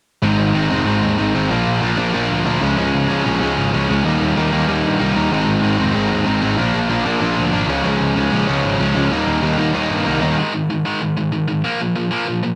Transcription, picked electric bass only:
0.23 G#1
0.39 G#1
0.55 G#1
0.72 F1
0.87 G#1
1.03 D#2
1.19 G#1
1.35 G#1
1.51 A#1
1.67 A#1
1.82 A#1
1.98 A#1
2.15 A#1
2.30 D2
2.46 D2
2.62 C#2
2.78 C#2
2.94 C#2
3.09 C#2
3.26 A#1
3.42 C#2
3.58 G#1
3.74 C#2
3.90 C#2
4.06 D#2
4.21 D#2
4.38 D#2
4.53 D#2
4.69 D#2
4.85 G2
5.00 C2
5.16 D#2
5.32 G#1
5.48 G#1
5.64 G#1
5.80 F1
5.96 G#1
6.12 D#2
6.28 G#1
6.43 G#1
6.58 A#1
6.75 A#1
6.89 A#1
7.06 A#1
7.22 A#1
7.38 D2
7.54 G#1
7.69 C#2
7.85 C#2
8.01 C#2
8.16 C#2
8.33 A#1
8.49 C#2
8.65 G#1
8.80 C#2
8.96 C#2
9.11 D#2
9.27 D#2
9.43 D#2
9.59 D#2
9.75 D#2
9.90 G2
10.07 C2
10.22 D#2

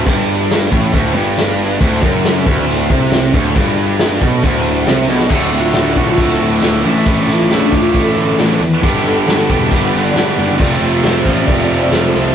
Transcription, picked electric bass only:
0.07 G1
0.72 A1
0.94 D1
1.15 G1
1.81 D1
2.03 F#1
2.47 D1
2.90 C2
3.34 D1
3.56 G1
4.22 B1
4.44 D1
4.87 C2
5.09 B1
5.30 D1
5.52 D1
5.74 D1
5.96 B1
6.18 D1
6.40 D1
6.62 D1
6.84 A1
7.07 A1
7.28 A1
7.49 A1
7.72 D2
7.94 A1
8.17 A1
8.39 A1
8.61 E2
8.83 G1
9.05 G1
9.27 G1
9.49 E1
9.72 G1
9.94 G1
10.15 G1
10.38 F#1
10.60 F1
10.82 F1
11.03 F1
11.25 A1
11.48 F1
11.70 F1
11.92 F1
12.14 C2

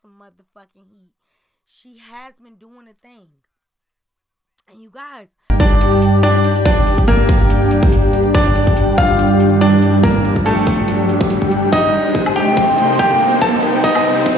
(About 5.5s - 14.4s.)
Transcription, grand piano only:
5.60 D4 D5
6.23 D4 D5
6.65 D4 D5
7.08 A#3 A#4
8.35 D4 D5
8.98 F4 F5
9.61 D4 D5
10.03 A#3 A#4
10.46 A3 A4
11.73 D#4 D#5
12.36 G4 G5
12.99 G4 G5
13.42 A4 A5
13.84 D#4 D#5

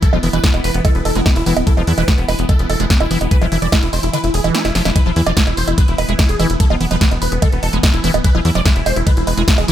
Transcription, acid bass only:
0.03 E3
0.13 F3
0.23 E3
0.33 E3
0.44 G#3
0.85 D3
1.16 G#3
1.46 E3
1.67 E3
1.77 F3
1.87 E3
1.98 E3
2.08 G#3
2.49 D3
2.80 G#3
3.11 E3
3.31 E3
3.42 F3
3.52 E3
3.62 E3
3.72 G#3
4.13 D3
4.44 E3
4.55 E4
4.75 F3
4.85 F3
4.96 E3
5.06 F3
5.16 E3
5.26 F3
5.37 G#3
5.78 D3
6.09 G#3
6.39 E3
6.60 E3
6.70 F3
6.81 E3
6.91 F3
7.01 G#3
7.42 D3
7.73 G#3
8.04 E3
8.24 E3
8.35 F3
8.45 E3
8.55 F3
8.66 G#3
9.07 D3
9.37 G#3
9.68 E3

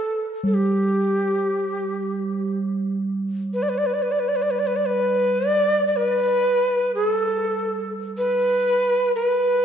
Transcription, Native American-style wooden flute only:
Already playing: A4
0.47 A4
0.54 G4
3.54 B4
3.62 D5
3.69 B4
3.78 D5
3.86 B4
3.93 D5
4.02 B4
4.11 D5
4.19 B4
4.28 D5
4.36 B4
4.42 D5
4.50 B4
4.59 D5
4.67 B4
4.76 D5
4.86 B4
5.46 D5
5.87 D5
5.96 B4
6.95 G#4
7.10 A4
8.18 B4
9.15 B4

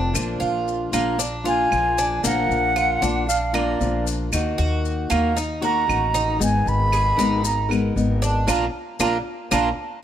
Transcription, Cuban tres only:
Already playing: D4
0.40 F4
0.93 A#3
1.19 D4
1.45 F4
1.98 D4
2.24 A#3
2.76 F4
3.02 D4
3.54 A#3
4.58 F#4
5.10 A#3
5.37 D#4
5.62 F#4
6.14 D#4
6.93 G#4
7.19 D#4
8.22 D4
8.48 A#3 D4 F4
9.00 A#3 D4 F4
9.51 A#3 D4 F4

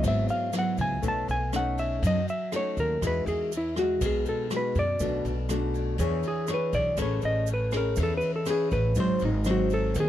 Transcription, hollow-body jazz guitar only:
0.08 E5
0.30 F5
0.59 F#5
0.81 G#5
1.08 A5
1.31 G#5
1.56 F#5
1.79 E5
2.07 D#5
2.30 E5
2.56 C#5
2.80 A#4
3.07 B4
3.28 G#4
3.57 E4
3.79 F#4
4.06 G#4
4.29 A4
4.57 B4
4.79 D5
6.28 G#4
6.54 B4
6.75 D5
7.02 C#5
7.25 D#5
7.54 B4
7.77 A#4
8.03 A4
8.17 B4
8.36 A4
8.50 G#4
8.73 B4
9.00 C5
9.25 D#4
9.51 F#4
9.74 A4
10.00 G#4

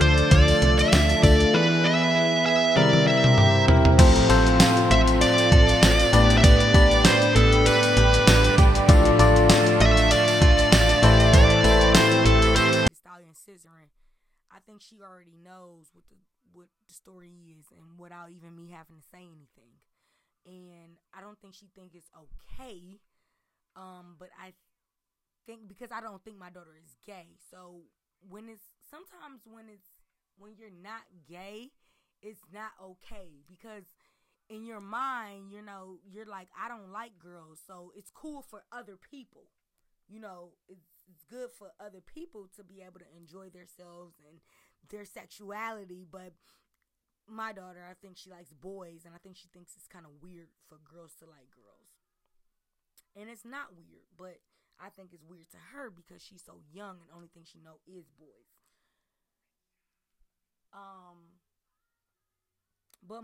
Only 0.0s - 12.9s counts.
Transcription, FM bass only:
0.01 D2
0.32 D2
0.62 C2
0.93 D2
1.23 D2
3.99 A1
4.30 A1
4.91 A1
5.52 A1
5.83 A1
6.13 A1
6.74 A1
7.36 A1
7.97 A1
8.27 A1
8.58 A1
8.89 A1
9.19 A1
9.80 A1
10.42 A1
10.72 A1
11.03 A1
11.64 A1
12.25 A1

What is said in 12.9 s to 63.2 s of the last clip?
Thee Stallion scissoring, I think she already knows what the what the story is and without even me having to say anything. And I don't think she think it's okay. Um, but I think because I don't think my daughter is gay. So when it's sometimes when it's when you're not gay, it's not okay because in your mind, you know, you're like I don't like girls, so it's cool for other people. You know, it's it's good for other people to be able to enjoy themselves and their sexuality, but my daughter, I think she likes boys, and I think she thinks it's kind of weird for girls to like girls. And it's not weird, but I think it's weird to her because she's so young and only thing she know is boys. Um, but